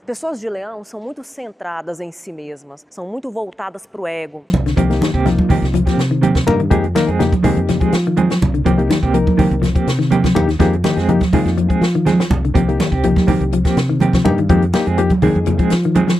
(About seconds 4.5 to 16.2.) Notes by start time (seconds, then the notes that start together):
4.53 C2, closed hi-hat, high conga, low conga
4.66 D3, snare, closed hi-hat
4.76 C2 D#3 F3 A#3 C4 G4, kick, closed hi-hat, high conga
4.90 A#3 D#4 G4, snare, closed hi-hat
5.01 D#3, snare, closed hi-hat, high conga
5.14 C2 A#3 C4 G4, kick
5.25 F3 A#3 D#4 F4, snare, closed hi-hat, high conga, low conga
5.38 kick, high conga
5.49 D#3 A#3 C4 G4, kick, open hi-hat, high conga, low conga
5.62 C2, snare, closed hi-hat
5.74 F3, closed hi-hat, high conga, low conga
5.86 F3 A#3 C4 G4, kick, snare, closed hi-hat
5.97 C3, snare, closed hi-hat
6.11 D#3
6.22 D#3 A#3 C4 G4, closed hi-hat, high conga
6.35 kick, snare, closed hi-hat, high conga
6.47 G2 A#3 D#4 A#4, closed hi-hat, high conga, low conga
6.59 D#3, closed hi-hat
6.70 F2 D#3 F3 G#3 A#3 C4 D#4 G4 G#4, kick, closed hi-hat, high conga
6.84 closed hi-hat
6.95 D#3 A#3 D#4 A#4, snare, closed hi-hat, high conga
7.07 F2 G#3 C4 G#4, closed hi-hat
7.19 F3 A#3 D#4 G4, snare, closed hi-hat, high conga, low conga
7.32 kick, closed hi-hat, high conga
7.43 D#3 G#3 A#3 C4 D#4 G4 G#4, kick, open hi-hat, low conga
7.57 F2, closed hi-hat
7.68 F3, snare, closed hi-hat, high conga, low conga
7.80 F3 G#3 C4 G#4, kick, closed hi-hat
7.92 F3, snare, closed hi-hat
8.06 D#3, closed hi-hat
8.17 D#3 G#3 C4 G#4, closed hi-hat, high conga
8.30 muted clean electric guitar stroke, snare, closed hi-hat
8.41 C2, closed hi-hat, high conga, low conga
8.54 D3, closed hi-hat
8.65 C2 D#3 F3 A#3 C4 G4, kick, closed hi-hat, high conga
8.78 A#3 D#4 G4, closed hi-hat
8.90 D#3, snare, closed hi-hat, high conga
9.03 C2 A#3 C4 G4, kick
9.14 F3 A#3 D#4 A#4, closed hi-hat, high conga
9.27 kick, high conga
9.37 D#3 A#3 C4 G4, kick, open hi-hat, high conga, low conga
9.51 C2, closed hi-hat
9.62 F3, snare, closed hi-hat, high conga, low conga
9.75 F3 A#3 C4 G4, kick, closed hi-hat
9.87 C3, snare, closed hi-hat
9.99 D#3, snare
10.11 D#3 A#3 C4 G4, closed hi-hat, high conga
10.24 F3, kick, snare, closed hi-hat, high conga
10.35 D#2 A#3 D#4 G4, closed hi-hat, high conga, low conga
10.48 D#3, snare, closed hi-hat
10.59 F2 D#3 F3 G#3 A#3 C4 D#4 G4 G#4, kick, snare, closed hi-hat, high conga
10.73 closed hi-hat
10.84 D#3 A#3 D#4 G4, snare, closed hi-hat, high conga
10.96 F2 G#3 C4 G#4, snare, closed hi-hat
11.09 F3 A#3 D#4 G4, closed hi-hat, high conga, low conga
11.21 kick, snare, closed hi-hat, high conga
11.33 D#3 G#3 A#3 C4 D#4 F4 G#4, kick, open hi-hat, high conga, low conga
11.45 F2, snare, closed hi-hat
11.58 F3, closed hi-hat, high conga
11.69 F3 G#3 C4 G#4, kick, closed hi-hat
11.81 F3, snare, closed hi-hat
11.95 D#3, closed hi-hat
12.05 D#3 G#3 C4 G#4, snare, closed hi-hat, high conga
12.19 muted clean electric guitar stroke, snare, closed hi-hat
12.30 C2, closed hi-hat, high conga, low conga
12.45 D3, closed hi-hat
12.54 C2 D#3 F3 A#3 C4 G4, kick, closed hi-hat, high conga
12.69 A#3 D#4 G4, closed hi-hat
12.80 D#3, snare, closed hi-hat, high conga
12.91 C2 C4 G4, kick
13.03 F3 A#3 D#4 G4, closed hi-hat, high conga, low conga
13.16 kick, snare, high conga
13.27 D#3 A#3 C4 G4, kick, open hi-hat, high conga, low conga
13.41 C2, closed hi-hat
13.52 F3, closed hi-hat, high conga
13.65 F3 A#3 C4 G4, kick, snare, closed hi-hat
13.77 C3, snare, closed hi-hat
13.89 D#3
14.00 D#3 A#3 C4 G4, closed hi-hat, high conga
14.13 F3, kick, snare, closed hi-hat
14.24 G2 A#3 D#4 G4, closed hi-hat, high conga, low conga
14.38 D#3, closed hi-hat
14.49 F2 D#3 F3 G#3 A#3 C4 D#4 G4, muted clean electric guitar stroke, kick, closed hi-hat
14.62 closed hi-hat
14.73 A#3 D#4 G4, muted clean electric guitar stroke, snare, closed hi-hat, high conga
14.86 F2 G#3 C4 G#4, closed hi-hat
14.98 F3 A#3 D#4 G4, closed hi-hat, high conga
15.10 kick, closed hi-hat, high conga
15.22 D#3 G#3 A#3 C4 D#4 G#4, kick, open hi-hat, low conga
15.35 F2, closed hi-hat
15.46 F3, closed hi-hat, high conga, low conga
15.58 F3 G#3 C4 G#4, kick, closed hi-hat
15.70 F3, snare, closed hi-hat
15.83 D#3, closed hi-hat
15.95 D#3 G#3 C4 G#4, closed hi-hat, high conga
16.07 F3, snare, closed hi-hat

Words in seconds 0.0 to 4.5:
Pessoas de leão são muito centradas em si mesmas, são muito voltadas para o ego.